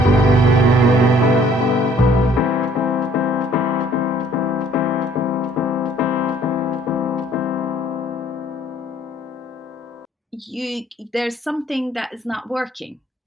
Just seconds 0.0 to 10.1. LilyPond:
<<
  \new Staff \with { instrumentName = "String section" } { \time 6/8 \key c \major \tempo 4. = 49 <b g' e'' g''>2. | r2. | r2. | r2. | }
  \new Staff \with { instrumentName = "Grand piano" } { \clef bass \time 6/8 \key c \major <d g b>8 <d g b>8 <d g b>8 <d g b>8 <d g b>8 <d g b>8 | <e g c'>8 <e g c'>8 <e g c'>8 <e g c'>8 <e g c'>8 <e g c'>8 | <e g c'>8 <e g c'>8 <e g c'>8 <e g c'>8 <e g c'>8 <e g c'>8 | <e g c'>2. | }
  \new Staff \with { instrumentName = "Cello" } { \clef bass \time 6/8 \key c \major b,2~ b,8 r8 | r2. | r2. | r2. | }
  \new Staff \with { instrumentName = "Fingered electric bass" } { \clef bass \time 6/8 \key c \major g,,2~ g,,8 b,,8 | r2. | r2. | r2. | }
>>